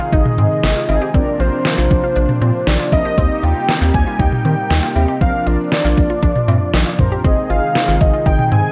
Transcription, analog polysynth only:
0.89 1.11 C4 medium
0.89 1.11 D#4 medium
0.89 1.11 G#4 loud
1.15 2.03 C4 medium
1.15 2.03 D4 medium
1.15 2.03 A#4 medium
2.92 3.14 C4 medium
2.92 3.14 D4 medium
2.92 3.14 A#4 medium
3.18 4.06 C4 medium
3.18 4.06 D#4 medium
3.18 4.06 G4 medium
4.96 5.18 C4 medium
4.96 5.18 D#4 medium
4.96 5.18 G4 loud
5.21 6.09 C4 medium
5.21 6.09 D4 medium
5.21 6.09 A#4 medium
6.99 7.21 C4 medium
6.99 7.21 D4 medium
6.99 7.21 A#4 medium
7.25 8.13 C4 medium
7.25 8.13 D#4 medium
7.25 8.13 G#4 medium

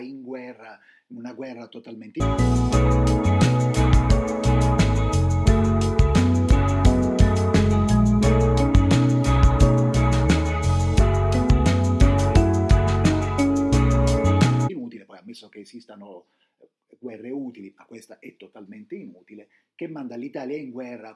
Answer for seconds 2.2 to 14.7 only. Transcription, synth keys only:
2.20 2.35 C#4 medium
2.39 5.10 B3 medium
5.48 6.19 A3 medium
6.16 6.52 B3 medium
6.52 6.84 C#4 medium
6.85 7.21 B3 loud
7.21 7.56 A3 medium
7.56 7.90 G#3 medium
7.91 8.25 G#3 medium
8.26 8.60 A3 medium
8.60 9.92 C#4 medium
11.00 11.31 A3 medium
11.35 12.04 B3 medium
12.01 12.37 C#4 medium
12.36 13.01 E4 loud
13.04 13.18 D#4 medium
13.38 14.69 C#4 medium

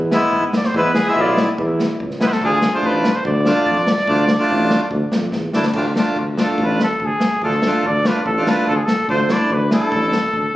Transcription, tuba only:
0.00 0.16 E2 loud
0.32 0.58 G#2 medium
0.75 1.00 E2 medium
1.17 1.42 B1 loud
1.59 1.84 E2 loud
2.00 2.25 C#2 medium
2.42 2.67 D2 medium
2.83 3.08 A1 medium
3.25 3.50 D2 loud
3.67 3.92 F2 medium
4.08 4.33 D2 loud
4.49 4.74 A1 medium
4.91 5.04 D2 loud
5.12 5.31 F2 medium
5.32 5.51 E2 medium
5.54 5.73 D2 medium
5.74 5.99 D2 medium
6.17 6.42 D2 medium
6.58 6.83 A1 loud
7.00 7.12 D2 medium
7.42 7.67 D2 medium
7.83 8.08 D2 medium
8.26 8.51 A1 medium
8.68 8.80 D2 medium
9.09 9.34 D2 medium
9.50 9.75 D2 medium
9.92 10.17 A1 loud
10.34 10.46 D2 medium

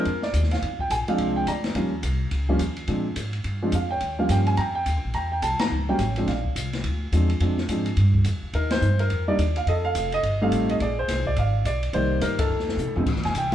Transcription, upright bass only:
0.05 0.33 F2 medium
0.34 0.61 D#2 medium
0.62 0.90 F2 medium
0.90 1.06 A#1 medium
1.07 muted upright bass stroke soft
1.19 1.46 C2 medium
1.47 1.74 D2 medium
1.75 2.02 D#2 medium
2.03 2.31 C2 medium
2.31 2.59 C#2 medium
2.59 2.87 D#2 medium
2.88 3.15 A#2 medium
3.16 3.44 G#2 medium
3.44 3.72 G2 medium
3.72 4.00 F2 medium
4.01 4.29 D#2 medium
4.29 4.57 G2 medium
4.57 4.85 F2 medium
4.86 4.96 D#2 medium
4.96 5.04 C#2 soft
5.05 5.14 A#1 medium
5.14 5.42 E2 medium
5.42 5.58 C2 medium
5.60 muted upright bass stroke soft
5.71 5.98 C#2 medium
5.99 6.26 A1 medium
6.27 6.55 A#1 medium
6.56 6.83 C2 medium
6.84 7.11 D2 medium
7.12 7.40 E2 medium
7.40 7.68 F2 medium
7.69 7.96 G#2 medium
7.97 8.24 G2 medium
8.25 8.41 F2 medium
8.42 muted upright bass stroke soft
8.54 8.81 D#2 medium
8.81 9.09 G2 medium
9.10 9.38 F2 medium
9.38 9.66 D#2 medium
9.66 9.94 F2 medium
9.95 10.23 F1 medium
10.23 10.51 G1 medium
10.52 10.79 A1 medium
10.80 11.08 A#1 medium
11.08 11.36 C2 medium
11.37 11.64 G#1 medium
11.65 11.92 B1 medium
11.93 12.21 C2 medium
12.21 12.49 G2 medium
12.49 12.76 F2 medium
12.77 12.87 C3 medium
12.87 12.96 A2 medium
12.96 13.05 F2 medium
13.06 13.15 A#1 medium
13.15 13.24 G#1 soft
13.25 13.34 F1 medium
13.34 13.54 C2 medium

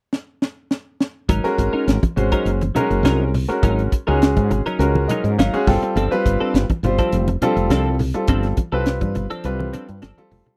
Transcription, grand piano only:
1.44 1.96 G#3 medium
1.44 1.96 C#4 medium
1.44 1.96 F#4 medium
1.44 1.96 A#4 loud
2.16 2.59 G#3 medium
2.16 2.59 C#4 medium
2.16 2.59 F#4 medium
2.16 2.59 C5 medium
2.76 3.28 G#3 medium
2.76 3.28 C#4 medium
2.76 3.28 F#4 medium
2.76 3.28 A#4 medium
3.48 3.90 G#3 medium
3.48 3.90 C#4 medium
3.48 3.90 F#4 medium
3.48 3.90 A#4 medium
4.07 4.59 G#3 medium
4.07 4.59 C#4 medium
4.07 4.59 F#4 medium
4.07 4.59 G#4 medium
4.79 5.31 G#3 medium
4.79 5.32 C#4 medium
4.79 5.31 F#4 medium
4.79 5.32 A#4 medium
5.08 5.36 D#5 medium
5.38 5.65 F5 medium
5.53 5.67 G#3 medium
5.53 5.68 C#4 medium
5.53 5.67 F#4 medium
5.53 5.68 G#4 loud
5.67 6.02 G3 medium
5.67 6.03 C4 medium
5.67 6.02 F4 medium
5.67 6.03 A4 medium
5.67 5.94 G5 medium
6.11 6.62 G3 medium
6.11 6.62 C4 medium
6.11 6.62 F4 medium
6.11 6.63 B4 loud
6.84 7.26 G3 medium
6.84 7.26 C4 medium
6.84 7.26 F4 medium
6.84 7.26 C5 medium
7.43 7.94 G3 medium
7.43 7.94 C4 medium
7.43 7.94 F4 medium
7.43 7.94 A4 medium
8.15 8.55 G3 medium
8.15 8.55 C4 medium
8.15 8.55 F4 medium
8.15 8.55 A4 medium
8.73 9.24 G3 medium
8.73 9.24 C4 medium
8.73 9.24 F4 medium
8.73 9.24 B4 medium
9.45 9.97 G3 medium
9.45 9.97 C4 medium
9.45 9.97 F4 medium
9.45 9.97 B4 medium
10.18 10.56 G3 medium
10.18 10.56 C4 medium
10.18 10.56 F4 medium
10.18 10.56 A4 medium

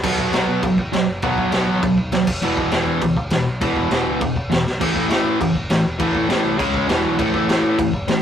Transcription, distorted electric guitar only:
0.04 0.32 B2 medium
0.04 0.32 F#3 medium
0.04 0.33 B3 medium
0.33 0.62 B2 medium
0.33 0.62 F#3 loud
0.33 0.63 B3 loud
0.63 0.76 B2 medium
0.63 0.77 F#3 medium
0.93 1.06 B2 medium
0.93 1.06 F#3 loud
1.23 1.51 B2 medium
1.23 1.52 F#3 medium
1.23 1.52 B3 medium
1.52 1.81 B2 medium
1.52 1.81 F#3 loud
1.52 1.82 B3 loud
1.83 1.96 B2 medium
1.83 1.96 F#3 medium
2.12 2.26 B2 medium
2.12 2.26 F#3 medium
2.42 2.70 E2 medium
2.42 2.71 B2 medium
2.42 2.71 E3 medium
2.72 3.01 E2 loud
2.72 3.01 B2 loud
2.72 3.01 E3 loud
3.02 3.15 E2 medium
3.02 3.16 B2 medium
3.32 3.45 E2 medium
3.32 3.45 B2 medium
3.61 3.90 E2 medium
3.61 3.90 B2 medium
3.61 3.91 E3 medium
3.91 4.19 E2 medium
3.91 4.19 B2 medium
3.91 4.20 E3 loud
4.20 4.34 E2 medium
4.20 4.34 B2 medium
4.50 4.64 E2 medium
4.50 4.64 B2 medium
4.81 5.09 A2 medium
4.81 5.09 E3 medium
4.81 5.09 A3 medium
5.10 5.39 A2 medium
5.10 5.39 E3 loud
5.10 5.39 A3 loud
5.40 5.54 A2 medium
5.40 5.54 E3 medium
5.70 5.84 A2 medium
5.70 5.84 E3 medium
5.99 6.27 A2 medium
5.99 6.28 E3 medium
5.99 6.28 A3 medium
6.28 6.58 A2 loud
6.28 6.58 E3 medium
6.28 6.58 A3 loud
6.58 6.88 C#3 medium
6.58 6.88 G#3 medium
6.58 6.88 C#4 medium
6.88 7.17 E2 medium
6.88 7.17 B2 loud
6.88 7.17 E3 loud
7.18 7.47 A2 medium
7.18 7.48 E3 medium
7.18 7.48 A3 loud
7.48 7.77 A2 medium
7.48 7.77 E3 loud
7.48 7.78 A3 loud
7.78 7.92 A2 medium
7.78 7.92 E3 medium
8.08 8.21 A2 medium
8.08 8.21 E3 medium

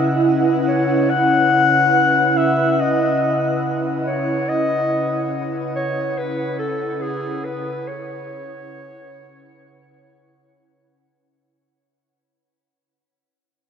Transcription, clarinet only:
0.00 0.26 D#5 medium
0.68 1.11 C#5 medium
1.09 2.39 F#5 loud
2.37 2.81 E5 medium
2.80 3.64 D#5 medium
4.07 4.50 C#5 medium
4.49 5.33 D#5 loud
5.76 6.19 C#5 loud
6.18 6.58 B4 loud
6.59 7.03 A4 medium
7.01 7.46 G#4 medium
7.44 7.89 B4 medium
7.87 10.40 C#5 loud

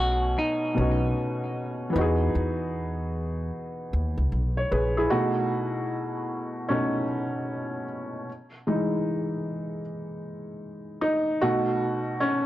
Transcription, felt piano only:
0.00 0.70 B2 medium
0.00 0.76 A3 medium
0.00 0.72 B3 medium
0.00 0.73 C#4 medium
0.00 0.75 D#4 medium
0.74 1.94 B2 soft
0.74 1.91 B3 soft
0.74 1.96 C#4 soft
0.79 1.94 D#4 soft
0.79 1.97 F#4 medium
1.90 5.04 E3 medium
1.90 5.06 B3 medium
1.96 4.28 D#4 medium
1.96 4.30 F#4 medium
2.01 4.31 G#4 medium
4.57 4.71 C#5 medium
4.71 4.96 G#4 medium
4.71 4.95 B4 medium
4.97 5.35 E4 medium
4.97 5.35 G#4 medium
5.10 6.68 B2 soft
5.10 6.69 A3 soft
5.10 6.69 D#4 medium
5.10 6.73 F#4 medium
6.69 7.05 B2 soft
6.69 7.05 A3 soft
6.69 7.83 C#4 medium
6.69 7.05 D#4 soft
8.67 9.81 E3 soft
8.67 9.81 G#3 soft
8.67 9.82 D#4 medium
11.01 11.42 D#4 medium
11.41 11.99 B2 medium
11.41 11.99 A3 soft
11.41 12.00 D#4 medium
11.41 12.23 F#4 loud
12.20 12.46 C#4 medium

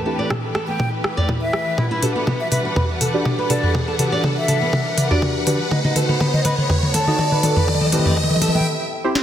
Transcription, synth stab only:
0.06 1.14 C4 medium
0.06 1.14 E4 medium
0.06 1.14 G4 medium
0.06 1.14 B4 medium
2.03 3.11 D4 medium
2.03 3.11 F#4 medium
2.03 3.11 G4 medium
2.03 3.11 B4 medium
3.14 3.47 D4 medium
3.14 3.47 F#4 medium
3.14 3.47 G4 medium
3.14 3.47 D5 loud
3.50 3.60 D4 medium
3.50 3.61 F#4 medium
3.50 3.60 G4 medium
3.50 3.60 B4 loud
3.99 5.08 D4 medium
3.99 5.08 F#4 medium
3.99 5.08 G4 medium
3.99 5.08 B4 medium
5.11 5.44 D4 loud
5.11 5.44 F#4 medium
5.11 5.44 G4 medium
5.11 5.44 D5 loud
5.47 5.57 D4 medium
5.47 5.57 F#4 medium
5.47 5.57 G4 medium
5.47 5.57 B4 loud
5.96 7.04 D#4 medium
5.96 7.04 F#4 medium
5.96 7.04 A4 medium
5.96 7.04 B4 medium
7.08 7.41 D#4 medium
7.08 7.41 F#4 medium
7.08 7.41 A4 medium
7.08 7.41 D#5 loud
7.43 7.54 D#4 medium
7.43 7.54 F#4 medium
7.43 7.54 A4 medium
7.43 7.54 B4 loud
7.93 9.01 C4 medium
7.93 9.01 E4 medium
7.93 9.01 G4 medium
7.93 9.01 B4 medium
9.04 9.23 C4 loud
9.04 9.23 E4 medium
9.04 9.23 G4 medium
9.04 9.23 C5 loud

